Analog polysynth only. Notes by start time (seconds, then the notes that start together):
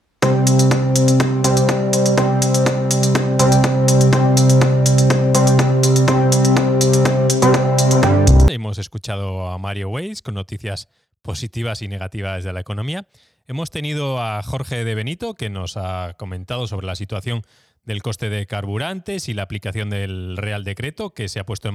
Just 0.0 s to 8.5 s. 0.22 C3 G3 C4
1.44 C3 G3 C4
2.18 C3 G3 C4
3.39 C3 G3 C4
4.13 C3 G3 C4
5.35 C3 G3 C4
6.08 C3 G3 C4
7.42 C3 G3 C4
8.03 G2 D3 G3